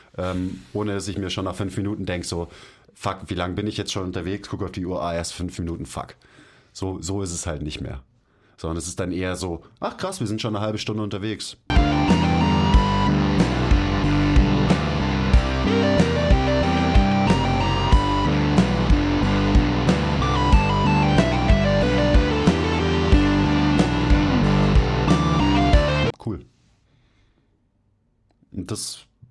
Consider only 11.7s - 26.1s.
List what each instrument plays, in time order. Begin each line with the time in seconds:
11.72 fingered electric bass D2, tonewheel organ D4 F4 A4 B4, lead electric guitar F5, kick
11.77 distorted electric guitar G2 D3
11.92 lead electric guitar G5
12.04 fingered electric bass E2, tonewheel organ D4 F4 A4 B4, lead electric guitar A#5
12.09 distorted electric guitar G2 E3, snare, open hi-hat
12.23 lead electric guitar G5
12.40 distorted electric guitar G2 D3, tonewheel organ A3 D4 F4 D5, lead electric guitar A#5
12.70 fingered electric bass G1, tonewheel organ D4 F4 A4 B4, lead electric guitar B5, kick, open hi-hat
12.75 distorted electric guitar G2 D3
13.04 fingered electric bass D2, distorted electric guitar G2 D3, tonewheel organ D4 F4 A4 B4
13.36 fingered electric bass B1, distorted electric guitar G2, tonewheel organ D4 F4 A4 B4, open hi-hat
13.40 distorted electric guitar E3, snare
13.67 fingered electric bass F1, tonewheel organ D4 F4 A4 B4, kick
13.71 distorted electric guitar G2 D3
14.00 fingered electric bass G1, distorted electric guitar G2, tonewheel organ D4 F4 A4 B4, open hi-hat
14.05 distorted electric guitar D3
14.34 fingered electric bass B1, distorted electric guitar G2 D3, tonewheel organ D4 F4 A4 B4, kick
14.67 fingered electric bass D2, distorted electric guitar G2 E3, tonewheel organ D4 F4 A4 D5, snare, open hi-hat
14.99 fingered electric bass C2, distorted electric guitar G2 D3, tonewheel organ D4 F4 A4 B4
15.31 fingered electric bass C2, distorted electric guitar C3 G3, tonewheel organ D4 E4 G4 A#4, kick, open hi-hat
15.64 fingered electric bass G2, distorted electric guitar C3 G3, tonewheel organ D4 E4 G4 A#4, lead electric guitar A#4
15.83 lead electric guitar D5
15.96 fingered electric bass E2, distorted electric guitar C3 A3, tonewheel organ D4 E4 G4 A#4, lead electric guitar A#4, snare, open hi-hat
16.16 lead electric guitar D5
16.30 fingered electric bass C2, distorted electric guitar C3 G3, tonewheel organ D4 E4 G4 A#4, lead electric guitar G5, kick
16.47 lead electric guitar D5
16.61 fingered electric bass E2, distorted electric guitar C3 G3, tonewheel organ D4 E4 G4 A#4, lead electric guitar G5, open hi-hat
16.78 lead electric guitar G5
16.93 fingered electric bass G2, distorted electric guitar C3 G3, tonewheel organ D4 E4 G4 A#4, lead electric guitar G5, kick
17.12 lead electric guitar G5
17.26 fingered electric bass F#1, distorted electric guitar C3 A3, tonewheel organ D4 E4 G4 A#4, lead electric guitar A#5, snare, open hi-hat
17.45 lead electric guitar G5
17.57 distorted electric guitar C3, tonewheel organ D4 E4 G4 C5, lead electric guitar A#5
17.61 distorted electric guitar G3
17.78 snare
17.91 fingered electric bass G1, distorted electric guitar G2 D3, tonewheel organ B3 D4 F4 A4, lead electric guitar B5, kick, open hi-hat
18.24 fingered electric bass D2, distorted electric guitar G2 D3, tonewheel organ B3 D4 F4 A4
18.56 fingered electric bass B1, distorted electric guitar G2 E3, tonewheel organ B3 D4 F4 B4, snare, open hi-hat
18.89 fingered electric bass F1, distorted electric guitar G2 D3, tonewheel organ B3 D4 F4 A4, kick
19.21 fingered electric bass G1, distorted electric guitar G2 D3, tonewheel organ B3 D4 F4 B4, open hi-hat
19.54 fingered electric bass B1, distorted electric guitar G2 D3, tonewheel organ B3 D4 F4 A4, kick
19.85 fingered electric bass D2, distorted electric guitar G2 E3, tonewheel organ B3 D4 F4 A4, snare, open hi-hat
20.19 fingered electric bass C2, distorted electric guitar G2 D3, tonewheel organ B3 D4 F4 B4, lead electric guitar D6
20.36 lead electric guitar B5
20.51 fingered electric bass G1, distorted electric guitar G2 D3, tonewheel organ B3 D4 F4 G4, lead electric guitar A5, kick, open hi-hat
20.69 lead electric guitar B5
20.83 fingered electric bass D2, distorted electric guitar G2 D3, tonewheel organ B3 D4 F4 A4, lead electric guitar A5
21.03 lead electric guitar G5
21.15 fingered electric bass B1, distorted electric guitar G2 E3, tonewheel organ B3 D4 F4 A4, lead electric guitar E5, snare, open hi-hat
21.32 lead electric guitar G5
21.48 fingered electric bass G1, distorted electric guitar G2 D3, tonewheel organ B3 D4 F4 G4, lead electric guitar E5, kick
21.65 lead electric guitar D5
21.80 fingered electric bass B1, distorted electric guitar G2 D3, tonewheel organ B3 D4 F4 B4, lead electric guitar B4, open hi-hat
21.98 lead electric guitar D5
22.13 fingered electric bass D2, distorted electric guitar G2 D3, tonewheel organ B3 D4 F4 A4, lead electric guitar B4, kick
22.31 lead electric guitar A4
22.44 fingered electric bass E2, distorted electric guitar G2, tonewheel organ B3 D4 F4 A4, snare, open hi-hat
22.48 distorted electric guitar E3, lead electric guitar G4
22.64 lead electric guitar A4
22.78 distorted electric guitar G2 D3, tonewheel organ B3 D4 F4 A4, lead electric guitar G4
23.10 fingered electric bass G1, distorted electric guitar G2 D3, tonewheel organ B3 D4 F4 A4, lead electric guitar D4, kick, open hi-hat
23.44 fingered electric bass D2, distorted electric guitar G2 D3, tonewheel organ B3 D4 F4 G4
23.76 fingered electric bass B1, distorted electric guitar G2 E3, tonewheel organ B3 D4 F4 A4, snare, open hi-hat
24.09 distorted electric guitar G2 D3, tonewheel organ B3 D4 F4 B4, kick
24.41 fingered electric bass G1, distorted electric guitar G2 D3, tonewheel organ B3 D4 F4 A4, open hi-hat
24.62 snare
24.74 fingered electric bass B1, distorted electric guitar G2 D3, tonewheel organ B3 D4 F4 A4, kick
25.05 fingered electric bass D2, distorted electric guitar G2 E3, tonewheel organ B3 D4 F4 A4, lead electric guitar D6, open hi-hat
25.10 snare
25.39 fingered electric bass C2, distorted electric guitar G2 D3, tonewheel organ B3 D4 F4 G4, lead electric guitar A#5
25.55 lead electric guitar F5
25.60 snare
25.72 fingered electric bass D2, distorted electric guitar D3 A3, tonewheel organ C4 E4 F#4 A4, lead electric guitar D5, kick, open hi-hat
25.88 lead electric guitar C5
26.03 fingered electric bass A2, distorted electric guitar D3 A3, tonewheel organ C4 E4 F#4 A4, lead electric guitar A#4